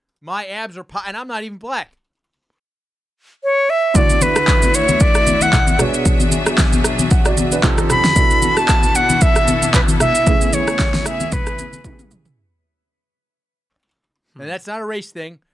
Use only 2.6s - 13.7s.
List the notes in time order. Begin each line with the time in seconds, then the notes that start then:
3.44 C#5
3.70 E5
3.94 D2 D3 A3 E4 F#4 D5 E5, kick, low conga, shaker
4.09 high conga, shaker
4.21 B4, high conga, shaker
4.36 cross-stick, shaker
4.48 kick, clap, shaker
4.62 high conga, shaker
4.74 C#5, shaker
4.88 high conga, shaker
5.00 D5, kick, shaker
5.15 cross-stick, shaker
5.27 high conga, shaker
5.41 F#5, high conga, shaker
5.53 kick, clap, low conga, shaker
5.67 high conga, shaker
5.78 B2 F#3 B3 D4 G#4 C#5, cross-stick, low conga, shaker
5.94 shaker
6.06 kick, low conga, shaker
6.20 high conga, shaker
6.31 high conga, shaker
6.46 cross-stick, shaker
6.58 kick, snare, clap, shaker
6.73 high conga, shaker
6.84 cross-stick, shaker
6.99 high conga, shaker
7.11 F#5, kick, shaker
7.25 F#4 D5, cross-stick, shaker
7.37 high conga, shaker
7.51 D4 B4, high conga, shaker
7.63 F2 F3 C4 D#4 G4 A4, kick, clap, low conga, shaker
7.78 cross-stick, high conga, shaker
7.90 B5, cross-stick, low conga, shaker
8.04 snare, shaker
8.15 B2 B3 D4 E4 F#4 A4, kick, low conga, shaker
8.30 high conga, shaker
8.42 high conga, shaker
8.57 A5, cross-stick, shaker
8.68 kick, clap, shaker
8.83 high conga, shaker
8.95 F#5, shaker
9.09 high conga, shaker
9.21 E5, kick, shaker
9.36 cross-stick, shaker
9.48 high conga, shaker
9.62 high conga, shaker
9.74 B4, kick, clap, low conga, shaker
9.88 high conga, shaker
10.00 E5, cross-stick, low conga, shaker
10.15 shaker
10.26 C#3 A3 B3 E4 G#4, kick, low conga, shaker
10.41 high conga, shaker
10.53 C#5, high conga, shaker
10.68 cross-stick, shaker
10.79 kick, snare, clap, shaker
10.94 snare, high conga, shaker
11.06 E5, cross-stick, shaker
11.20 high conga, shaker
11.32 B4, kick, low conga, shaker
11.47 cross-stick, shaker
11.59 high conga, shaker
11.73 high conga, shaker
11.84 C#3 A3 B3 E4 G4, kick, high tom, low conga, shaker
11.92 G#4
11.99 mid tom, high conga, shaker
12.11 mid tom, low conga, shaker
12.25 floor tom, shaker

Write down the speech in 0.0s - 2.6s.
my abs are, po- and I'm not even black.